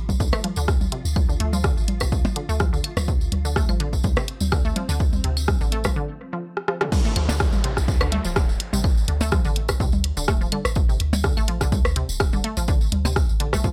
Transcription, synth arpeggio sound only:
0.20 D3
0.33 A3
0.44 F3
0.57 D3
0.92 C3
1.29 D3
1.40 A3
1.53 F3
1.64 D3
2.01 C3
2.36 D3
2.49 A3
2.60 F3
2.73 D3
3.08 C3
3.45 D3
3.56 A3
3.69 F3
3.80 D3
4.17 C3
4.52 D3
4.65 A3
4.76 F3
4.89 D3
5.24 C3
5.61 D3
5.72 A3
5.85 F3
5.96 D3
6.33 F3
6.68 F3
6.81 D3
6.92 D3
7.05 A3
7.16 F3
7.29 D3
7.64 C3
8.01 D3
8.12 A3
8.25 F3
8.36 D3
8.73 C3
9.08 D3
9.21 A3
9.32 F3
9.45 D3
9.80 C3
10.17 D3
10.28 A3
10.41 F3
10.52 D3
10.89 C3
11.24 D3
11.37 A3
11.48 F3
11.61 D3
11.96 C3
12.33 D3
12.44 A3
12.57 F3
12.68 D3
13.05 C3
13.40 D3
13.53 A3
13.64 F3

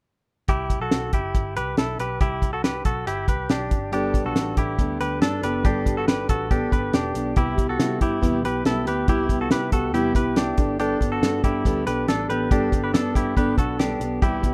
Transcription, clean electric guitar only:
0.49 E4 G4
0.82 F#4 A4
1.14 E4 G4
1.57 G4 B4
1.78 E4 A4
2.00 G4 B4
2.21 E4 G4
2.53 F#4 A4
2.64 G4 B4
2.86 F#4 A4
3.07 E4 G4
3.29 G4 B4
3.50 D4 G4
3.93 D4 G4
4.26 F#4 A4
4.58 E4 G4
5.01 G4 B4
5.22 D4 A4
5.44 G4 B4
5.65 D4 G4
5.97 F#4 A4
6.08 G4 B4
6.30 F#4 A4
6.51 D4 G4
6.72 G4 B4
6.94 D4 G4
7.37 E4 G4
7.69 F#4 A4
8.02 E4 G4
8.45 G4 B4
8.66 E4 A4
8.88 G4 B4
9.09 E4 G4
9.41 F#4 A4
9.52 G4 B4
9.73 F#4 A4
9.94 E4 G4
10.16 G4 B4
10.37 D4 G4
10.80 D4 G4
11.12 F#4 A4
11.44 E4 G4
11.87 G4 B4
12.09 D4 A4
12.30 G4 B4
12.52 D4 G4
12.84 G4 B4
12.94 D4 A4
13.15 E4 G4
13.37 G4 B4
13.58 F#4 A4
13.79 D4 G4
14.22 E4 G4

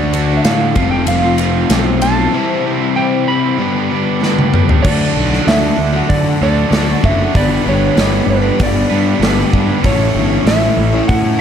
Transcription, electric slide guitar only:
Already playing: D5
0.37 E5
0.45 F5
0.91 G5
1.08 F5
2.02 A5
2.96 G5
3.28 B5
4.83 D5
5.48 E5
6.09 D5
6.43 D5
7.05 E5
7.37 D5
7.69 C#5
8.30 B4
8.63 D5
9.86 C#5
10.47 E5
11.08 F#5

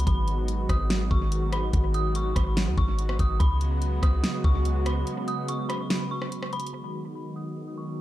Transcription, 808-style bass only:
0.07 G#1
0.69 G#1
1.11 G#1
1.73 G#1
2.36 G#1
2.67 D#2
2.78 G#1
3.19 G#1
3.40 C#2
4.03 C#2
4.44 C#2

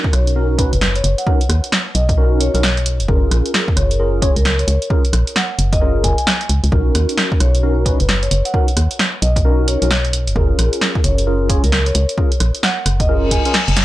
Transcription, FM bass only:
0.13 B1
0.73 F#1
1.04 F#1
1.49 D#2
1.95 B1
2.54 B1
3.00 F#1
3.09 F#1
3.31 A#1
3.77 F#1
4.36 C#2
4.68 C#2
5.13 A#1
5.59 F#1
6.04 F#1
6.50 C#2
6.64 C#2
6.72 B1
6.95 D#2
7.40 B1
8.00 F#1
8.31 F#1
8.77 D#2
9.22 B1
9.82 B1
10.27 F#1
10.36 F#1
10.59 A#1
11.04 F#1
11.64 C#2
11.95 C#2
12.40 A#1
12.86 F#1
13.68 F#1

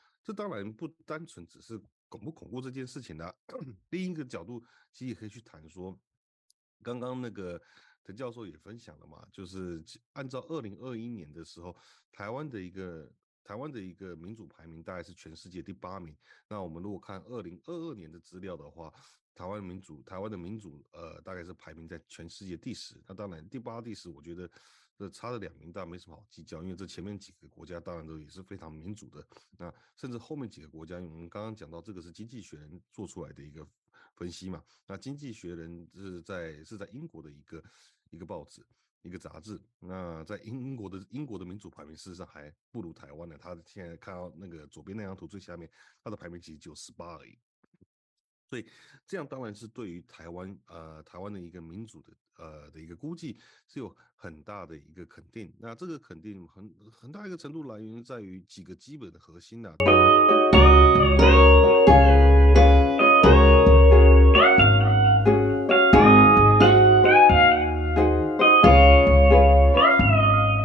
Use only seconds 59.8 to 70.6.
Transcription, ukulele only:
59.86 D#4 F#4 B4 C#5
60.28 D#4 F#4 C#5
60.53 C#4 F#4 A#4 C#5
61.20 C#4 F#4 A#4 C#5
61.64 C#4 F#4 C#5
61.88 C#4 F4 G#4 C#5
62.55 C#4 F4 G#4 C#5
63.00 C#4 F4 C#5
63.24 C#4 F#4 G#4 C#5
63.91 C#4 F#4 G#4 C#5
64.35 C#4 F#4 C#5
65.25 C#4 F#4 G#4 C#5
65.69 C#4 F#4 C#5
65.93 D#4 F#4 G#4 C5
66.60 D#4 F#4 G#4 C5
67.03 D#4 F#4 C5
67.96 D#4 F#4 G#4 C5
68.39 D#4 F#4 C5
68.63 C#4 F4 G#4 B4
69.30 C#4 F4 G#4 B4
69.74 C#4 F4 B4

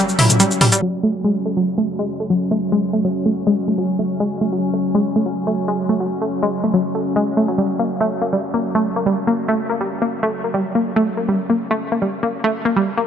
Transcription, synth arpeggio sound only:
0.19 E4
0.40 G3
0.61 G3
0.72 G3
0.82 F#3
1.03 A3
1.24 G#3
1.46 A3
1.57 F#3
1.78 A3
1.99 G#3
2.20 A3
2.30 F#3
2.51 A3
2.72 G#3
2.93 A3
3.05 F#3
3.26 A3
3.47 G#3
3.68 A3
3.78 F#3
3.99 A3
4.20 G#3
4.41 A3
4.52 F#3
4.74 A3
4.95 G#3
5.16 A3
5.26 F#3
5.47 A3
5.68 G#3
5.89 A3
6.00 F#3
6.21 A3
6.43 G#3
6.64 A3
6.74 F#3
6.95 A3
7.16 G#3
7.37 A3
7.48 F#3
7.58 G3
7.79 A#3
8.01 A3
8.22 A#3
8.33 G3
8.54 A#3
8.75 A3
8.96 A#3
9.06 G3
9.27 A#3
9.48 A3
9.69 A#3
9.81 G3
10.02 A#3
10.23 A3
10.44 A#3
10.54 G3
10.75 A#3
10.96 A3
11.17 A#3
11.29 G3
11.50 A#3
11.71 A3
11.92 A#3
12.02 G3
12.23 A#3
12.44 A3
12.65 A#3
12.76 G3
12.98 A#3

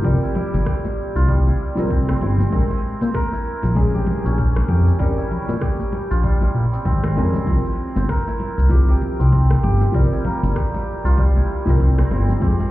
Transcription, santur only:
Already playing: C4 E4 G4 A#4 C5
0.04 G3
0.23 E4
0.36 E4
0.67 G4
1.16 F4
1.28 G3
1.47 E4
1.78 C4
1.91 C4
2.09 C4
2.21 E4
2.52 C4
3.02 C5
3.14 A#4
3.33 E4
3.94 G4
4.25 C#4
4.38 C#4
4.69 G4
4.99 G3
5.18 E4
5.30 E4
5.61 G4
6.11 F4
6.24 G3
6.42 E4
6.73 C4
6.85 C4
7.04 C4
7.16 E4
7.47 C4
7.97 C5
8.09 A#4
8.27 E4
8.89 G4
9.19 C4
9.32 C4
9.63 G4
9.94 G3
10.12 E4
10.25 A#3
10.56 G4
11.05 F4
11.17 G3
11.36 E4
11.67 C4
11.80 C4
11.98 C4
12.11 E4
12.42 C4

